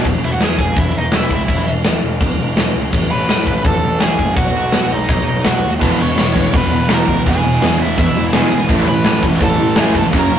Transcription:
0.05 picked electric bass E1, kick, crash
0.24 picked electric bass E1, lead electric guitar E4 E5
0.32 lead electric guitar F#4 F#5
0.41 picked electric bass E2, lead electric guitar G#4 G#5, snare, crash
0.59 picked electric bass E1, lead electric guitar G#4 G#5, kick
0.76 picked electric bass E1, lead electric guitar E4 E5, kick, crash
0.95 picked electric bass E1, lead electric guitar D#4 D#5
1.12 picked electric bass E1, lead electric guitar E4 E5, snare, crash
1.30 picked electric bass C#2, lead electric guitar E4, kick
1.35 lead electric guitar E5
1.48 picked electric bass E1, kick, crash
1.66 picked electric bass E1
1.84 picked electric bass E2, snare, crash
2.02 picked electric bass E1
2.20 picked electric bass E1, kick, crash
2.38 picked electric bass E1
2.57 picked electric bass E1, snare, crash
2.75 picked electric bass C#2
2.93 picked electric bass A1, kick, crash
3.11 picked electric bass A1, lead electric guitar B4 B5
3.28 picked electric bass A2, snare, crash
3.47 picked electric bass A1, kick
3.64 picked electric bass A1, lead electric guitar A4 A5, kick, crash
3.83 picked electric bass A1
4.00 picked electric bass A1, lead electric guitar G#4 G#5, snare, crash
4.19 picked electric bass F#1, kick
4.36 picked electric bass B1, lead electric guitar F#4 F#5, kick, crash
4.54 picked electric bass B1
4.72 picked electric bass B2, snare, crash
4.90 picked electric bass B1, lead electric guitar D#4 D#5
5.08 picked electric bass B1, lead electric guitar D#4 D#5, kick, crash
5.28 picked electric bass B1
5.45 picked electric bass B1, lead electric guitar F#4 F#5, snare, crash
5.63 picked electric bass D#2
5.81 picked electric bass E1, overdriven electric guitar E2 B2 E3, distorted electric guitar E3 G#3 B3 E4, kick, crash
6.00 picked electric bass E1, overdriven electric guitar E2 B2, lead electric guitar C#5 C#6
6.17 overdriven electric guitar E2 B2, picked electric bass E2, snare, crash
6.34 picked electric bass E1, overdriven electric guitar E2 B2, distorted electric guitar E3 G#3 B3 E4, kick
6.53 picked electric bass E1, overdriven electric guitar E2 B2, lead electric guitar B4 B5, kick, crash
6.70 picked electric bass E1, overdriven electric guitar E2 B2
6.88 picked electric bass E1, overdriven electric guitar E2 B2 E3, distorted electric guitar E3 G#3 B3 E4, snare, crash
6.93 lead electric guitar A#4 A#5
7.07 picked electric bass C#2, overdriven electric guitar E2 B2, kick
7.25 picked electric bass E1, overdriven electric guitar E2 B2, distorted electric guitar E3 G#3 B3, kick, crash
7.29 distorted electric guitar E4, lead electric guitar G#4 G#5
7.43 picked electric bass E1, overdriven electric guitar E2 B2
7.62 picked electric bass E2, overdriven electric guitar E2 B2, snare, crash
7.79 picked electric bass E1, overdriven electric guitar E2 B2, distorted electric guitar G#3 B3 E4, lead electric guitar E4 E5
7.83 distorted electric guitar E3
7.98 picked electric bass E1, overdriven electric guitar E2 B2, lead electric guitar E4 E5, kick, crash
8.15 picked electric bass E1, overdriven electric guitar E2 B2
8.33 picked electric bass E1, overdriven electric guitar E2 B2 E3, distorted electric guitar E3 G#3 B3, lead electric guitar G#4 G#5, snare, crash
8.38 distorted electric guitar E4
8.51 picked electric bass G#1, overdriven electric guitar E2 B2
8.69 picked electric bass A1, distorted electric guitar A2 E3 A3 C#4 E4, overdriven electric guitar A2 E3 A3, kick, crash
8.87 picked electric bass A1, overdriven electric guitar A2 E3, lead electric guitar B4 B5
9.04 picked electric bass A2, overdriven electric guitar A2 E3, snare, crash
9.22 picked electric bass A1, overdriven electric guitar A2 E3, distorted electric guitar E3 A3 C#4 E4, kick
9.27 distorted electric guitar A2
9.40 picked electric bass A1, overdriven electric guitar A2 E3, lead electric guitar A4, kick, crash
9.44 lead electric guitar A5
9.58 picked electric bass A1, overdriven electric guitar A2 E3
9.76 picked electric bass A1, overdriven electric guitar A2 E3 A3, distorted electric guitar A2 E3 A3 C#4, lead electric guitar G#4, snare, crash
9.80 distorted electric guitar E4, lead electric guitar G#5
9.95 picked electric bass F#1, overdriven electric guitar A2 E3, lead electric guitar A4 A5, kick
10.12 picked electric bass F#1, overdriven electric guitar F#2 C#3 F#3, distorted electric guitar F#3 A#3 C#4, kick, crash
10.16 distorted electric guitar F#4, lead electric guitar A#4 A#5
10.30 picked electric bass F#1, overdriven electric guitar F#2 C#3

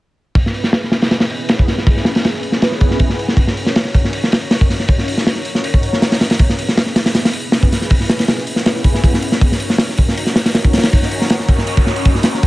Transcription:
0.35 analog synth pad B3 C#4 E4 G#4 B4, kick, open hi-hat
0.46 snare
0.54 open hi-hat
0.64 snare
0.73 snare, open hi-hat
0.84 snare
0.92 analog synth pad B3 C#4 E4 G#4 B4, snare, open hi-hat
1.02 snare, open hi-hat
1.11 snare, open hi-hat
1.20 snare, open hi-hat
1.29 analog synth pad B3 C#4 E4 G#4 B4, open hi-hat
1.49 snare, open hi-hat
1.59 kick
1.68 snare, open hi-hat
1.78 snare
1.86 analog synth pad B3 C#4 E4 G#4 B4, kick, open hi-hat
1.97 snare
2.05 snare, open hi-hat
2.15 snare, open hi-hat
2.25 snare, open hi-hat
2.34 snare
2.43 analog synth pad B3 C#4 E4 G#4 B4, open hi-hat
2.52 snare
2.62 snare, open hi-hat
2.72 snare
2.81 kick, open hi-hat
2.91 snare
2.99 kick, open hi-hat
3.10 snare
3.19 open hi-hat
3.28 snare
3.37 analog synth pad C#4 D#4 F#4 A#4 C#5, kick, open hi-hat
3.47 snare
3.57 open hi-hat
3.66 snare
3.76 snare, open hi-hat
3.85 snare
3.94 analog synth pad C#4 D#4 F#4 A#4 C#5, kick, open hi-hat
4.04 snare
4.13 open hi-hat
4.24 snare
4.32 analog synth pad C#4 D#4 F#4 A#4 C#5, snare, open hi-hat
4.51 snare, open hi-hat
4.61 kick
4.70 snare, open hi-hat
4.79 snare
4.88 analog synth pad C#4 D#4 F#4 A#4 C#5, kick, open hi-hat
4.98 snare
5.08 open hi-hat
5.18 snare
5.27 snare, open hi-hat
5.36 snare
5.45 analog synth pad C#4 D#4 F#4 A#4 C#5, open hi-hat
5.55 snare
5.64 open hi-hat
5.74 kick
5.83 open hi-hat
5.93 snare
6.02 snare, open hi-hat
6.12 snare, open hi-hat
6.21 snare, open hi-hat
6.30 snare, open hi-hat
6.39 analog synth pad B3 C#4 E4 G#4 B4, kick, open hi-hat
6.49 snare
6.59 open hi-hat
6.69 snare
6.77 snare, open hi-hat
6.86 snare
6.96 analog synth pad B3 C#4 E4 G#4 B4, snare, open hi-hat
7.06 snare, open hi-hat
7.15 snare, open hi-hat
7.25 snare, open hi-hat
7.33 analog synth pad B3 C#4 E4 G#4 B4, open hi-hat
7.52 snare, open hi-hat
7.63 kick
7.72 snare, open hi-hat
7.82 snare
7.90 analog synth pad B3 C#4 E4 G#4 B4, kick, open hi-hat
8.00 snare
8.10 snare, open hi-hat
8.19 snare, open hi-hat
8.28 snare, open hi-hat
8.38 snare
8.47 analog synth pad B3 C#4 E4 G#4 B4, open hi-hat
8.56 snare
8.66 snare, open hi-hat
8.76 snare
8.84 kick, open hi-hat
8.94 snare
9.04 kick, open hi-hat
9.14 snare
9.22 open hi-hat
9.32 snare
9.41 analog synth pad C#4 D#4 F#4 A#4 C#5, kick, open hi-hat
9.52 snare
9.60 open hi-hat
9.70 snare
9.78 snare, open hi-hat
9.89 snare
9.97 analog synth pad C#4 D#4 F#4 A#4 C#5, kick, open hi-hat
10.08 snare
10.18 open hi-hat
10.27 snare
10.35 analog synth pad C#4 D#4 F#4 A#4 C#5, snare, open hi-hat
10.46 snare, open hi-hat
10.55 snare, open hi-hat
10.65 kick
10.73 snare, open hi-hat
10.78 snare, open hi-hat
10.83 snare, open hi-hat
10.92 analog synth pad C#4 D#4 F#4 A#4 C#5, kick, open hi-hat, noise sweep
11.03 snare
11.11 open hi-hat
11.21 snare
11.30 snare, open hi-hat
11.40 snare
11.49 analog synth pad C#4 D#4 F#4 A#4 C#5, kick, open hi-hat
11.58 snare
11.67 open hi-hat
11.77 kick, open hi-hat
11.86 analog synth pad C#4 D#4 F#4 A#4 C#5, snare
11.96 open hi-hat
12.05 kick, open hi-hat
12.15 snare
12.23 analog synth pad C#4 D#4 F#4 A#4 C#5, snare, open hi-hat
12.34 snare
12.43 analog synth pad B3 C#4 E4 G#4 B4, kick, open hi-hat

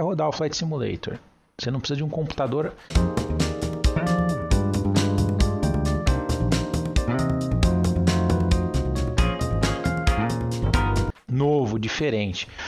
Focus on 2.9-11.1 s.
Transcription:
2.95 fingered electric bass F2, tine electric piano A#3 D#4 G4 G#4 C5, kick, closed hi-hat, muted conga
3.17 muted fingered electric bass stroke, snare, closed hi-hat, low conga
3.29 fingered electric bass D#2, high conga
3.39 tine electric piano A#3 D#4 G4 G#4 A#4 D5, snare, closed hi-hat
3.62 snare, closed hi-hat, high conga, low conga
3.73 muted conga
3.84 tine electric piano A#3 D#4 G4 G#4 C5 D5, muted fingered electric bass stroke, kick, closed hi-hat
3.96 fingered electric bass F3
4.07 tine electric piano D5, snare, closed hi-hat, high conga
4.18 low conga
4.29 closed hi-hat, low conga
4.40 fingered electric bass D#2, high conga, low conga
4.50 fingered electric bass G2, tine electric piano G#3 D4 F4 G4 B4, kick, closed hi-hat, muted conga
4.73 closed hi-hat, low conga
4.85 fingered electric bass G2, high conga
4.95 tine electric piano G#3 D4 F4 G4 B4, snare, closed hi-hat
5.18 closed hi-hat, high conga, low conga
5.29 muted conga
5.39 tine electric piano G#3 D4 F4 G4 D5, kick, closed hi-hat
5.62 fingered electric bass D2, tine electric piano G5, closed hi-hat, high conga
5.74 fingered electric bass D2, low conga
5.85 tine electric piano D5, snare, closed hi-hat, low conga
5.95 muted fingered electric bass stroke, high conga, low conga
6.06 fingered electric bass C2, tine electric piano A#3 D4 D#4 G4 C5, kick, closed hi-hat, muted conga
6.29 muted fingered electric bass stroke, snare, closed hi-hat, low conga
6.40 fingered electric bass A#1, high conga
6.51 tine electric piano A#3 D4 D#4 G4 C5, snare, closed hi-hat
6.74 closed hi-hat, high conga, low conga
6.85 muted conga
6.96 tine electric piano A#3 C4 D#4 G4 C5 D5, muted fingered electric bass stroke, kick, closed hi-hat
7.08 fingered electric bass C3
7.19 tine electric piano D#5, closed hi-hat, high conga
7.30 low conga
7.41 closed hi-hat
7.51 fingered electric bass A#1, high conga, low conga
7.63 fingered electric bass F2, tine electric piano A3 D#4 F4 F#4 C5, kick, closed hi-hat, muted conga
7.84 closed hi-hat, low conga
7.96 fingered electric bass F2, high conga, low conga
8.07 tine electric piano A3 D#4 F4 F#4 C5, snare, closed hi-hat
8.30 tine electric piano B4, closed hi-hat, high conga, low conga
8.40 muted conga, low conga
8.51 tine electric piano A3 D#4 F4 F#4 C5 D#5, kick, closed hi-hat
8.63 high conga
8.74 fingered electric bass C2, snare, closed hi-hat, high conga
8.85 fingered electric bass C2, high conga
8.95 tine electric piano C#5, snare, closed hi-hat, low conga
9.07 muted fingered electric bass stroke, low conga
9.17 fingered electric bass A#1, clean electric guitar F3 A#3 C#4 G#4, tine electric piano A#3 C#4 F4 G#4 C5, kick, closed hi-hat, muted conga
9.40 tine electric piano D#5, muted fingered electric bass stroke, closed hi-hat, low conga
9.51 fingered electric bass G#1, high conga
9.61 clean electric guitar F3 A#3 C#4 G#4, tine electric piano A#3 C#4 F4 G#4 C5, snare, closed hi-hat
9.84 tine electric piano F5, closed hi-hat, high conga, low conga
9.97 muted conga
10.06 clean electric guitar F3 A#3 C#4 G#4, tine electric piano A#3 C#4 F4 G#4 C5, kick, closed hi-hat
10.17 fingered electric bass A#2
10.30 closed hi-hat, high conga
10.41 low conga
10.51 snare, closed hi-hat, low conga
10.62 fingered electric bass G#1, tine electric piano A#4, high conga, low conga
10.73 fingered electric bass G1, clean electric guitar F3 B3 D#4 A#4, tine electric piano B3 D#4 F4 G4 A#4, kick, closed hi-hat, muted conga
10.86 tine electric piano B4
10.96 snare, closed hi-hat, low conga
11.07 fingered electric bass G1

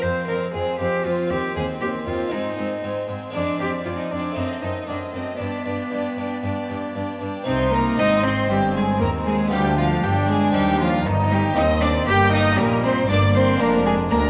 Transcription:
Already playing: harpsichord G#3 C4 F4
0.02 harpsichord F2, cello section F2, viola section C4, cello C5, violin section C5 F5
0.28 harpsichord F2, cello section F2, viola section C4, cello A#4, violin section C5 F5
0.54 cello section F2, harpsichord F2, viola section C4, cello G#4, violin section C5 F5
0.79 harpsichord F2, cello section F2, viola section C4, cello G4, violin section C5 F5
1.05 harpsichord F2, cello section F2, viola section C4, cello F4, violin section C5 F5
1.28 harpsichord D#2 C4, cello section D#2, viola section C4, cello G4
1.32 violin section C5 G5
1.56 harpsichord D#2, cello section D#2, viola section C4, cello G#4, violin section C5 G5
1.81 harpsichord D#2, cello section D#2, viola section C4, cello G4, violin section C5 G5
2.07 harpsichord D#2, cello section D#2, viola section C4, cello F4, violin section C5 G5
2.28 harpsichord G#3 C4, cello D#4
2.33 harpsichord G#2, cello section G#2, viola section C4, violin section C5 G#5
2.58 harpsichord G#2, cello section G#2, viola section C4, violin section C5 G#5
2.83 harpsichord G#2, cello section G#2, viola section C4, violin section C5 G#5
3.08 harpsichord G#2, cello section G#2, viola section C4, violin section C5 G#5
3.30 harpsichord G#3 C4 D4
3.34 harpsichord F2, cello section F2, viola section C4, cello D4, violin section D5 G#5
3.59 harpsichord F2, cello section F2, viola section C4, cello G4, violin section D5 G#5
3.85 harpsichord F2, cello section F2, viola section C4, cello F4, violin section D5 G#5
3.98 cello D#4
4.11 harpsichord F2, cello section F2, viola section C4, cello D4, violin section D5 G#5
4.32 harpsichord A3 C4 D#4
4.36 cello section F#2, harpsichord F#2, viola section C4, cello C4, violin section D#5 A5
4.62 harpsichord F#2, cello section F#2, viola section C4, cello D#4, violin section D#5 A5
4.88 cello section F#2, harpsichord F#2, viola section C4, cello D4, violin section D#5 A5
5.14 cello section F#2, harpsichord F#2, viola section C4, cello C4, violin section D#5 A5
5.37 cello section G2, harpsichord G2 D4, cello B3, viola section D4, violin section D5
5.41 violin section G5
5.66 harpsichord G2, cello section G2, viola section D4, violin section D5 G5
5.91 cello section G2, harpsichord G2, viola section D4, violin section D5 G5
6.17 cello section G2, harpsichord G2, viola section D4, violin section D5 G5
6.43 cello section G2, harpsichord G2, viola section D4, violin section D5 G5
6.69 cello section G2, harpsichord G2, viola section D4, violin section D5 G5
6.95 cello section G2, harpsichord G2, viola section D4, violin section D5 G5
7.21 cello section G2, harpsichord G2, viola section D4, violin section D5 G5
7.44 double bass section C2, cello section C3, harpsichord C3 C4 D#4, cello C4, viola section D#4, violin section C5 C6
7.72 cello A#3, violin section A#4 A#5
7.97 double bass section G#1, cello section G#2, harpsichord G#2, viola section C4, cello D#4, violin section D#5 D#6
8.23 cello C4, violin section C5 C6
8.49 double bass section G1, cello section G2, harpsichord G2, cello G3, viola section C4, violin section G4 G5
8.74 cello G#3, violin section G#4 G#5
8.99 cello section D#2, double bass section D#2, harpsichord D#2, cello A#3, violin section A#4 A#5
9.25 cello G#3, violin section G#4 G#5
9.49 harpsichord D2 B3 F4, cello section D2, double bass section D2, cello G3, viola section D4, violin section G4 G5
9.77 cello F3, violin section F4 F5
10.03 double bass section G1, cello section G2, harpsichord G2, cello G3, violin section G4 G5
10.28 cello G#3, violin section G#4 G#5
10.52 harpsichord D#2 C4 D#4, cello section D#2, double bass section D#2, cello G3, violin section G4 G5
10.79 cello F3, violin section F4 F5
11.05 double bass section G1, cello section G2, harpsichord G2, cello D#3, viola section D#4, violin section D#4 D#5
11.30 cello G3, violin section G4 G5
11.54 cello section D#2, harpsichord D#2 A#3 D#4, double bass section D#2, viola section C4, cello D#4, violin section D#5 D#6
11.81 cello D4, violin section D5 D6
12.07 double bass section G1, cello section G2, harpsichord G2, viola section A#3, cello G4, violin section G5 G6
12.33 cello D#4, violin section D#5 D#6
12.58 double bass section A#1, cello section A#2, harpsichord A#2, viola section G3, cello A#3, violin section A#4 A#5
12.84 cello C4, violin section C5 C6
13.09 double bass section G1, cello section G2, harpsichord G2, viola section A#3, cello D4, violin section D5 D6
13.35 cello C4, violin section C5 C6
13.56 harpsichord G#3 A#3 D4, viola section D4, violin section A#5
13.60 double bass section F1, harpsichord F2, cello section F2, cello A#3, violin section A#4
13.85 cello G#3, violin section G#4 G#5
14.11 double bass section D2, harpsichord D2, cello section D2, cello A#3, viola section D4, violin section A#4 A#5

